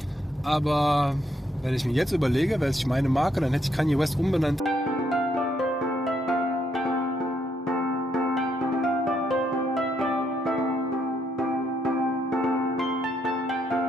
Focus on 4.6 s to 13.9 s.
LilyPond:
<<
  \new Staff \with { instrumentName = "Steel pan" } { \time 4/4 \key f \lydian \tempo 4 = 129 g''4 f''8 d''8 c''4 e''8 f''8~ | f''8 g''2. r8 | g''4 f''8 d''8 c''4 e''8 d''8~ | d''8 e''2. r8 |
r4. c'''8 a''8 a''8 g''8 f''8 | }
  \new Staff \with { instrumentName = "Steel pan" } { \time 4/4 \key f \lydian r8 <c' f' a'>16 <c' f' a'>8 r16 <c' f' a'>8 r8 <c' f' a'>8 r8 <c' f' a'>8 | r8 <c' f' a'>16 <c' f' a'>8 r16 <c' f' a'>8 r8 <c' f' a'>8 r8 <c' f' a'>8 | r8 <c' e' g'>16 <c' e' g'>8 r16 <c' e' g'>8 r8 <c' e' g'>8 r8 <c' e' g'>8 | r8 <c' e' a'>16 <c' e' a'>8 r16 <c' e' g'>8 r8 <c' e' g'>8 r8 <c' e' g'>8 |
r8 <c' f' a'>16 <c' f' a'>8 r16 <c' f' a'>8 r8 <c' f' a'>8 r8 <c' f' a'>8 | }
>>